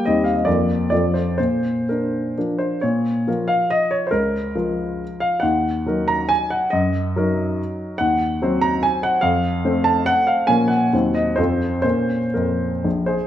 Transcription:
<<
  \new Staff \with { instrumentName = "Grand piano" } { \time 3/4 \key bes \major \tempo 4 = 137 ees''8 f''16 ees''16 d''4 d''8 c''8 | c''4 bes'4. c''8 | \key bes \minor des''4. f''8 \tuplet 3/2 { ees''8. des''8 c''16 } | bes'2 r8 f''8 |
ges''4. bes''8 aes''8 ges''8 | ees''2 r4 | ges''4. bes''8 aes''8 ges''8 | f''4. a''8 ges''8 f''8 |
aes''8 ges''4 ees''8 c''4 | c''4 bes'4. <aes' c''>8 | }
  \new Staff \with { instrumentName = "Grand piano" } { \time 3/4 \key bes \major <ees, g c' g'>4 <f, f bes bes'>4 <f, f c' a'>4 | bes,4 d'4 <f d' bes'>4 | \key bes \minor bes,4 <f f' bes'>2 | des,4 <f f' bes'>2 |
ees,4 <ges ees' bes'>2 | ges,4 <ges ees' bes'>2 | ees,4 <ges c' c''>2 | f,4 <a c' c''>2 |
<bes, f des' bes'>4 <ees, ges c' c''>4 <f, f c' a'>4 | <bes, des' bes'>4 f,4 bes,,4 | }
>>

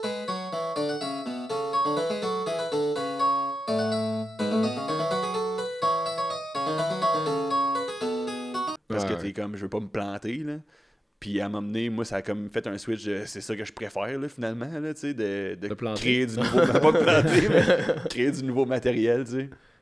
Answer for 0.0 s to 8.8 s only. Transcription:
<<
  \new Staff \with { instrumentName = "Harpsichord" } { \time 6/8 \key a \major \tempo 4. = 83 b'8 cis''4 d''16 fis''16 e''4 | a'8 cis''8 b'8 a'8 gis'16 b'16 a'8 | b'8 cis''4 d''16 fis''16 e''4 | \key cis \minor b'8 dis''8 cis''8 b'16 gis'16 a'8 b'8 |
cis''8 e''16 cis''16 dis''8 cis''8 b'8 cis''8 | a'8 cis''8 b'16 gis'16 a'8 gis'8 fis'16 dis'16 | }
  \new Staff \with { instrumentName = "Harpsichord" } { \clef bass \time 6/8 \key a \major gis8 fis8 e8 d8 cis8 b,8 | cis8. d16 e16 gis16 fis8 e8 d8 | cis4. a,4. | \key cis \minor gis,16 a,16 b,16 cis16 dis16 e16 fis4. |
e4. cis16 dis16 e16 fis16 e16 dis16 | cis4. b,4. | }
>>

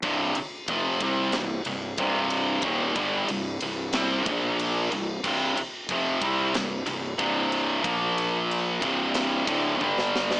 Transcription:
<<
  \new Staff \with { instrumentName = "Distorted electric guitar" } { \clef bass \time 4/4 \key c \minor \tempo 4 = 92 <c, g, c>8 r8 <f, c f>8 <c g c'>8 <c, g,>8 <c, g,>8 <c, g, c>4 | <ees, bes, ees>8 <g, d g>8 <c, g,>8 <c, g,>8 <c g c'>8 <bes, f bes>4 <c, g,>8 | <c, g, c>8 r8 <f, c f>8 <c g c'>8 <c, g,>8 <c, g,>8 <c, g, c>4 | <bes, f bes>4. <c, g, c>4 <d, a, d>8 <g, d g>4 | }
  \new Staff \with { instrumentName = "Fingered electric bass" } { \clef bass \time 4/4 \key c \minor c,,8 r8 f,,8 c,8 c,,8 c,,8 c,,4 | ees,,8 g,,8 c,,8 c,,8 c,8 bes,,4 c,,8 | c,,8 r8 f,,8 c,8 c,,8 c,,8 c,,4 | bes,,4. c,,4 d,,8 g,,4 | }
  \new DrumStaff \with { instrumentName = "Drums" } \drummode { \time 4/4 <bd cymr>8 cymr8 <bd cymr>8 <bd cymr>8 <cymr sn>8 cymr8 <bd cymr>8 cymr8 | <bd cymr>8 <bd cymr>8 cymr8 cymr8 <cymr sn>8 <bd cymr>8 cymr8 cymr8 | <cymc bd>8 cymr8 <bd cymr>8 <bd cymr>8 <cymr sn>8 cymr8 <bd cymr>8 cymr8 | <bd cymr>8 cymr8 cymr8 <bd cymr>8 <cymr sn>8 <bd cymr>8 tommh16 sn16 sn16 sn16 | }
>>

